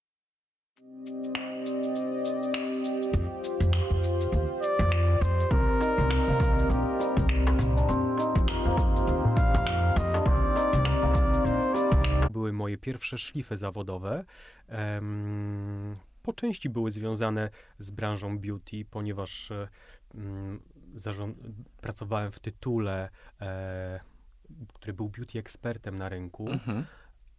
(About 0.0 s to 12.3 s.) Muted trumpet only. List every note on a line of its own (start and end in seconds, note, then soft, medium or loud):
4.62 5.23 D5 loud
5.21 5.53 C5 loud
5.51 6.72 A#4 loud
6.71 7.30 G4 medium
9.37 9.99 F5 loud
9.97 10.20 D#5 loud
10.20 10.28 D#5 medium
10.27 11.46 D5 loud
11.45 11.75 C5 loud
11.74 12.29 D5 loud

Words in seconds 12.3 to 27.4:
były moje pierwsze szlify zawodowe po części były związane z branżą beauty, ponieważ e, mm, pracowałem w tytule, e, który był beauty ekspertem na rynku. Mhm.